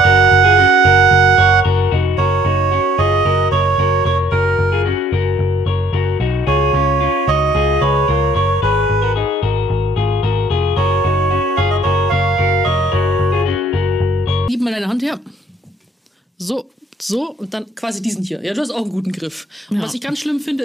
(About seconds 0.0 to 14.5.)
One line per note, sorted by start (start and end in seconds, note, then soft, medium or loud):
0.00 1.60 F#5 loud
0.04 0.26 F#1 loud
0.04 0.42 F#4 medium
0.04 0.42 A#4 loud
0.31 0.64 F#1 medium
0.44 0.58 F4 medium
0.44 0.57 G#4 medium
0.58 0.85 C#4 medium
0.58 0.84 F#4 medium
0.85 1.06 F#1 medium
0.85 1.35 F#4 medium
0.85 1.35 A#4 medium
1.11 1.33 F#1 loud
1.38 1.60 F#1 medium
1.38 1.63 A#4 medium
1.38 1.64 C#5 medium
1.65 1.87 F#1 medium
1.65 1.90 F#4 medium
1.65 1.91 A#4 medium
1.91 2.14 F1 medium
1.91 2.18 D#4 medium
1.91 2.18 F#4 medium
2.18 2.40 F#1 medium
2.18 2.43 F#4 medium
2.18 2.45 A#4 medium
2.18 3.01 C#5 medium
2.45 2.78 F#1 medium
2.45 2.72 D#4 medium
2.45 2.70 F#4 medium
2.71 2.99 C#4 medium
2.71 2.98 F#4 medium
2.98 3.20 F#1 medium
2.98 3.26 F4 medium
2.98 3.25 G#4 medium
2.98 3.48 D#5 loud
3.25 3.47 F#1 medium
3.25 3.52 F#4 medium
3.25 3.52 A#4 medium
3.52 3.74 F#1 medium
3.52 3.78 A#4 soft
3.52 4.04 C#5 medium
3.52 3.79 C#5 medium
3.78 4.00 F#1 medium
3.78 4.06 F#4 medium
3.78 4.05 A#4 medium
4.05 4.27 F1 medium
4.05 4.31 A#4 soft
4.05 4.32 C#5 medium
4.05 4.18 C#5 medium
4.31 4.54 F#1 medium
4.31 4.70 F#4 medium
4.31 4.82 A#4 medium
4.31 4.70 A#4 medium
4.59 4.92 F#1 medium
4.72 4.85 F4 medium
4.72 4.86 G#4 medium
4.86 5.13 C#4 medium
4.86 5.12 F#4 medium
5.12 5.35 F#1 medium
5.12 5.64 F#4 medium
5.12 5.63 A#4 medium
5.39 5.61 F#1 loud
5.66 5.88 F#1 medium
5.66 5.92 A#4 soft
5.66 5.93 C#5 medium
5.93 6.15 F#1 medium
5.93 6.19 F#4 medium
5.93 6.20 A#4 medium
6.20 6.42 B1 medium
6.20 6.47 D#4 medium
6.20 6.46 F#4 medium
6.47 6.69 C#2 medium
6.47 6.73 F4 medium
6.47 6.74 G#4 medium
6.47 7.30 C#5 medium
6.73 7.07 C#2 medium
6.73 7.00 C#4 soft
6.73 6.99 F4 medium
7.00 7.28 C#4 medium
7.00 7.27 F4 medium
7.28 7.50 C#2 medium
7.28 7.55 D#4 medium
7.28 7.54 F#4 medium
7.28 7.83 D#5 loud
7.55 7.77 C#2 medium
7.55 7.82 F4 medium
7.55 7.81 G#4 medium
7.81 8.03 C#2 medium
7.81 8.08 G#4 medium
7.81 8.08 B4 medium
7.81 8.34 C#5 medium
8.08 8.31 C#2 medium
8.08 8.36 F4 medium
8.08 8.34 A#4 medium
8.35 8.57 F#1 medium
8.35 8.62 A#4 medium
8.35 8.62 C#5 medium
8.35 8.61 C#5 medium
8.62 8.84 G#1 loud
8.62 9.00 G#4 medium
8.62 9.00 B4 medium
8.62 9.12 B4 medium
8.89 9.22 G#1 medium
9.02 9.16 F#4 soft
9.02 9.15 A#4 medium
9.16 9.43 D#4 medium
9.16 9.42 G#4 medium
9.42 9.65 G#1 medium
9.42 9.93 F#4 medium
9.42 9.93 A#4 medium
9.70 9.92 G#1 loud
9.96 10.18 G#1 medium
9.96 10.24 F4 soft
9.96 10.23 G#4 medium
10.23 10.45 G#1 medium
10.23 10.50 F#4 medium
10.23 10.50 A#4 medium
10.50 10.72 F1 medium
10.50 10.77 F4 medium
10.50 10.76 G#4 medium
10.76 10.99 F#1 medium
10.76 11.03 F#4 medium
10.76 11.04 A#4 medium
10.76 11.60 C#5 medium
11.04 11.37 F#1 medium
11.04 11.31 D#4 soft
11.04 11.29 F#4 medium
11.31 11.58 C#4 soft
11.31 11.58 F#4 medium
11.57 11.80 F#1 medium
11.57 11.84 F4 medium
11.57 11.83 G#4 medium
11.57 11.70 F5 medium
11.71 11.77 D#5 medium
11.83 12.07 F#1 medium
11.83 12.11 F#4 medium
11.83 12.11 A#4 medium
11.83 12.11 C#5 medium
12.10 12.34 F#1 medium
12.10 12.37 A#4 medium
12.10 12.38 C#5 medium
12.10 12.66 F5 loud
12.38 12.61 F#1 medium
12.38 12.66 F#4 medium
12.38 12.64 A#4 medium
12.64 12.88 F1 medium
12.64 12.90 A#4 medium
12.64 12.92 C#5 medium
12.64 12.92 D#5 medium
12.92 13.15 F#1 medium
12.92 13.30 F#4 medium
12.92 13.30 A#4 medium
12.92 13.42 C#5 medium
13.19 13.52 F#1 medium
13.32 13.45 F4 soft
13.32 13.46 G#4 medium
13.46 13.73 C#4 medium
13.46 13.72 F#4 medium
13.73 13.95 F#1 medium
13.73 14.24 F#4 medium
13.73 14.23 A#4 medium
14.00 14.22 F#1 loud
14.27 14.48 F#1 medium
14.27 14.48 A#4 soft
14.27 14.48 C#5 medium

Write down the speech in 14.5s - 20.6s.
gib mal deine Hand her. So, so und dann quasi diesen hier. Ja, du hast auch einen guten Griff. Ja. was ich ganz schlimm finde,